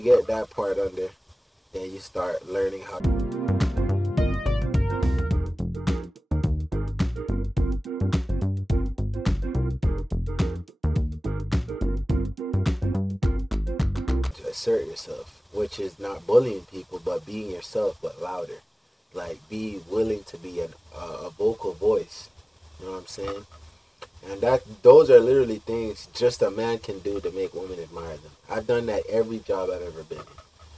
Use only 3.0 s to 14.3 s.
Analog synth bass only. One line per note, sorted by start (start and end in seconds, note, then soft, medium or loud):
3.04 3.25 G1 loud
3.48 3.58 G2 loud
3.77 3.86 G1 loud
3.89 4.10 G2 medium
4.17 4.39 G1 loud
4.46 4.67 G#1 loud
4.74 4.95 G1 loud
5.02 5.24 C2 loud
5.31 5.52 F1 medium
5.59 5.89 F1 loud
5.87 6.09 F2 loud
6.31 6.41 D#2 medium
6.44 6.65 D#2 medium
6.72 7.02 G#1 loud
7.00 7.22 A#1 loud
7.29 7.50 G1 loud
7.57 7.78 G1 loud
8.01 8.10 G2 medium
8.29 8.39 G1 medium
8.42 8.63 G2 medium
8.70 8.91 G1 medium
8.98 9.20 G#1 medium
9.26 9.48 G1 medium
9.55 9.76 C2 loud
9.83 10.04 F1 medium
10.11 10.41 F1 loud
10.40 10.61 F2 loud
10.84 10.93 D#2 loud
10.96 11.18 D#2 medium
11.25 11.54 G#1 loud
11.53 11.74 A#1 loud
11.81 12.03 G1 loud
12.10 12.31 G1 loud
12.54 12.63 G2 medium
12.82 12.92 G1 medium
12.94 13.16 G2 medium
13.23 13.44 G1 medium
13.51 13.72 G#1 medium
13.79 14.01 G1 medium
14.08 14.29 C2 loud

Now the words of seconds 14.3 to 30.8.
to assert yourself, which is not bullying people, but being yourself, but louder. Like, be willing to be an, uh, a vocal voice. You know what I'm saying? And that those are literally things just a man can do to make women admire them. I've done that every job I've ever been in.